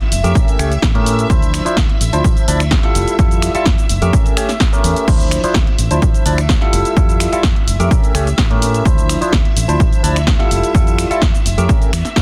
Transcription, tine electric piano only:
0.24 A3 C#4 G4 A#4
0.59 A3 C#4 G4 C#5
0.94 A3 C#4 G4 A#4
1.29 F3 E4 C5
1.65 F3 D4 E4 C5
2.13 F3 D4 E4 C5
2.48 F3 D4 E4 D5
2.83 G3 E4 F4 A4
3.19 G3 E4 F4 A4
3.54 G3 E4 F4 A4
4.01 A3 C#4 G4 A#4
4.37 A3 C#4 G4 C#5
4.72 A3 C#4 G4 A#4
5.07 F3 E4 C5
5.43 F3 D4 E4 C5
5.90 F3 D4 E4 C5
6.25 F3 D4 E4 D5
6.61 G3 E4 F4 A4
6.96 G3 E4 F4 A4
7.32 G3 E4 F4 A4
7.79 A3 C#4 G4 A#4
8.14 A3 C#4 G4 C#5
8.50 A3 C#4 G4 A#4
8.86 E4 C5
9.21 F3 D4 E4 C5
9.68 F3 D4 E4 C5
10.03 F3 D4 E4 D5
10.39 G3 E4 F4 A4
10.74 G3 E4 F4 A4
11.10 G3 E4 F4 A4
11.57 A3 C#4 G4 A#4
12.16 A3 C#4 G4 A#4

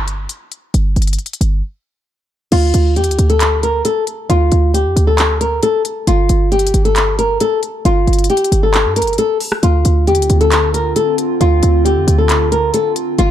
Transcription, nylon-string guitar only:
2.52 F4
2.96 G4
3.30 A4
3.63 A#4
3.85 A4
4.29 F4
4.74 G4
5.07 A4
5.41 A#4
5.63 A4
6.08 F4
6.52 G4
6.85 A4
7.19 A#4
7.41 A4
7.85 F4
8.30 G4
8.63 A4
8.96 A#4
9.18 A4
9.63 F4
10.07 G4
10.41 A4
10.74 A#4
10.96 A4
11.41 F4
11.85 G4
12.18 A4
12.52 A#4
12.74 A4
13.19 F4

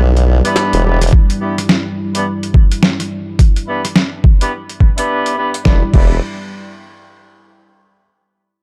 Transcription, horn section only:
0.45 B3 D4 E4 G4 B4
0.84 B3 D4 E4 G4 B4
1.41 B3 D4 E4 G4 B4
2.15 B3 D4 E4 G4 B4
3.67 B3 D4 E4 G4 B4
4.41 B3 D4 E4 G4 B4
4.97 B3 D4 E4 G4 B4
5.37 B3 D4 E4 G4 B4
5.65 B3 D4 E4 G4 B4
5.93 B3 D4 E4 G4 B4

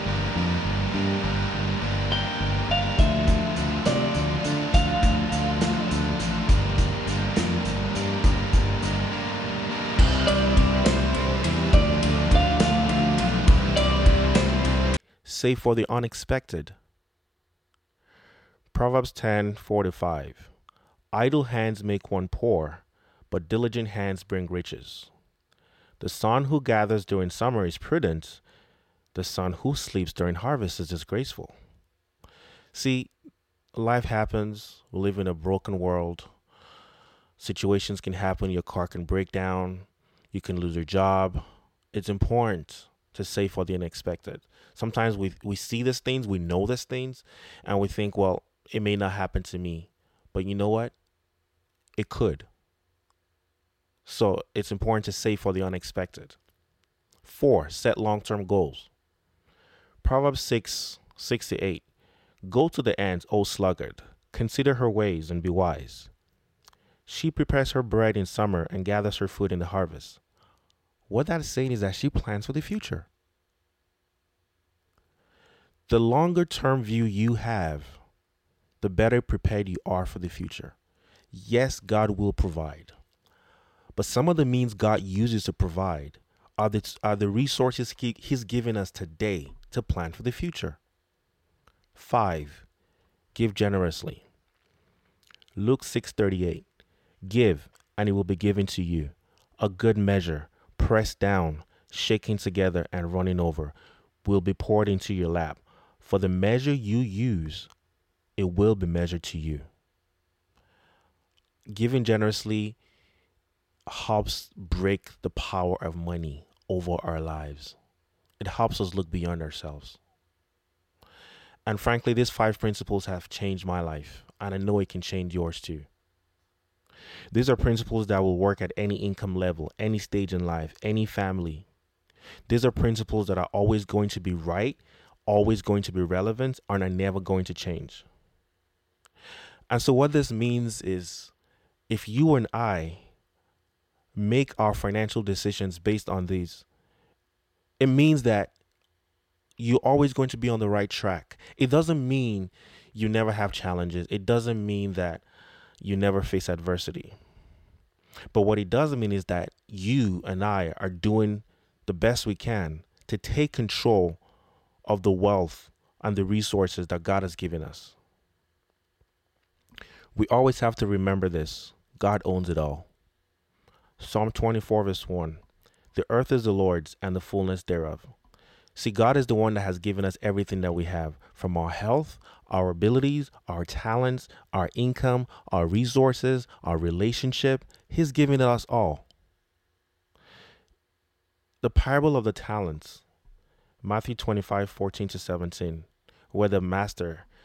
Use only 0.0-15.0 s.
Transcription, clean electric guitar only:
2.12 G5
2.71 F5
2.99 E5
3.86 D5
4.74 F5
10.27 D5
10.85 C5
11.74 D5
12.35 F5
12.64 F5
13.76 D5
14.35 C5

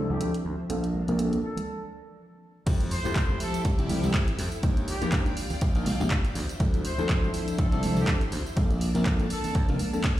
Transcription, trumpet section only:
0.09 G4
1.44 A4
2.91 C5
3.40 A4
4.88 G4
6.85 C5
7.58 A4
7.97 G4
9.30 A4

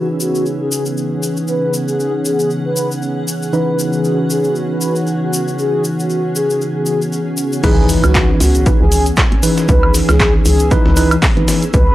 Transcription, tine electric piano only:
Already playing: E3 C#4 D#4 B4
3.53 E3 C#4 D#4 B4
7.64 E3 D#4 B4
8.66 E3 D#4 B4
9.43 E3 D#4 B4
10.71 E3 D#4 B4
10.97 E3 D#4 B4
11.37 E3 D#4 B4

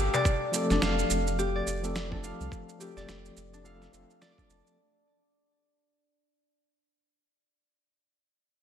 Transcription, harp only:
Already playing: D4 G4 D5 F5
0.14 D5
0.71 D4
0.82 F5
1.39 G4
1.55 D5
2.12 D4
2.24 F5
2.80 G4
2.97 D5
3.53 D4
3.65 F5
4.21 D5
4.38 D4

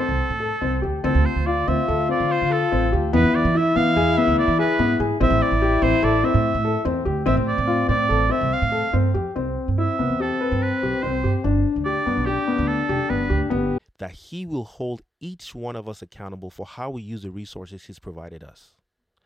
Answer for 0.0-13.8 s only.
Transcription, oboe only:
0.00 A4
1.04 A4
1.26 C5
1.47 D5
1.68 E5
2.11 D5
2.32 C5
2.52 A4
3.15 B4
3.35 D5
3.57 E5
3.77 F5
4.18 E5
4.39 D5
4.60 B4
5.22 E5
5.42 D5
5.83 C5
6.04 D5
6.25 E5
7.27 E5
7.48 D5
7.89 D5
8.32 E5
8.53 F5
9.79 E5
10.21 A4
10.62 B4
11.03 C5
11.85 D5
12.26 G4
12.68 A4
13.10 B4

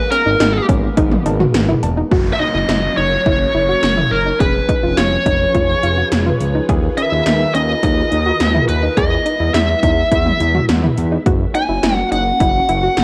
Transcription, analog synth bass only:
0.26 G#1
0.40 G#1
0.69 G#1
0.97 G#1
1.26 G#1
1.54 G#1
1.83 E1
2.12 F#1
2.54 F#1
2.69 F#1
2.97 F#1
3.26 F#1
3.54 F#1
3.83 F#1
4.12 F#1
4.40 F1
4.83 F1
4.97 F1
5.26 F1
5.55 F1
5.83 F1
6.12 F1
6.40 C#2
6.69 D#2
7.12 D#2
7.26 D#2
7.54 D#2
7.83 D#2
8.12 D#2
8.40 D#2
8.69 D#2
8.97 E2
9.40 E2
9.55 E2
9.83 E2
10.12 E2
10.40 E2
10.69 E2
10.97 E2
11.26 F#1
11.69 F#1
11.83 F#1
12.12 F#1
12.40 F#1
12.69 F#1
12.97 F#1

